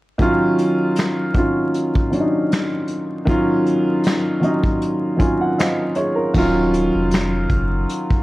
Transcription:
0.18 upright piano D#3 F#3 C#4 F4, kick, closed hi-hat
0.58 closed hi-hat
0.96 snare, closed hi-hat
1.00 finger snap
1.34 upright piano D#3 F#3 C#4 F4, kick, closed hi-hat
1.74 closed hi-hat
1.95 kick
2.10 upright piano D#3 F#3 C#4 D4, closed hi-hat
2.20 upright piano D#4
2.52 finger snap, snare, closed hi-hat
2.88 closed hi-hat
3.25 upright piano D#3 F#3 C#4 F4, kick, closed hi-hat
3.66 closed hi-hat
4.04 snare, closed hi-hat
4.08 finger snap
4.40 upright piano D#3 F#3 C#4 D#4, closed hi-hat
4.64 kick
4.82 closed hi-hat
5.16 upright piano D#3 F#3 C#4 F4 G#5, kick, closed hi-hat
5.41 upright piano F#5
5.58 upright piano C5 D#5 F5, finger snap, snare, closed hi-hat
5.95 upright piano G#4 C#5, closed hi-hat
6.15 upright piano F4 A#4
6.34 sub bass D#1, upright piano D#3 F#3 C#4 F4, kick, crash
6.74 closed hi-hat
6.95 sub bass F1
7.11 snare, closed hi-hat
7.15 finger snap
7.50 sub bass F#1, kick, closed hi-hat
7.89 closed hi-hat
8.10 kick

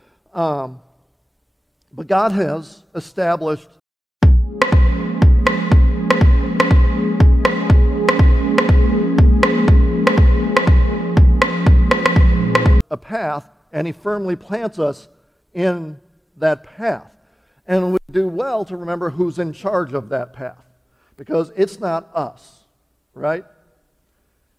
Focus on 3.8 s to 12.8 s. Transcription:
4.22 analog synth pad F3 G#3 A#3 C#4 G#4, kick
4.62 cross-stick
4.72 kick
5.22 kick
5.47 cross-stick
5.72 kick
6.11 cross-stick
6.21 kick
6.60 cross-stick
6.71 kick
7.20 kick
7.45 cross-stick
7.70 kick
8.09 cross-stick
8.19 kick
8.58 cross-stick
8.69 kick
9.18 kick
9.43 cross-stick
9.68 kick
10.07 cross-stick
10.18 kick
10.57 cross-stick
10.67 kick
11.17 kick
11.42 cross-stick
11.66 kick
11.91 cross-stick
12.06 cross-stick
12.16 analog synth pad A#2 G#3 C4 D#4 G#4, kick
12.55 cross-stick
12.66 kick

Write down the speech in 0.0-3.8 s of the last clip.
Um, but God has established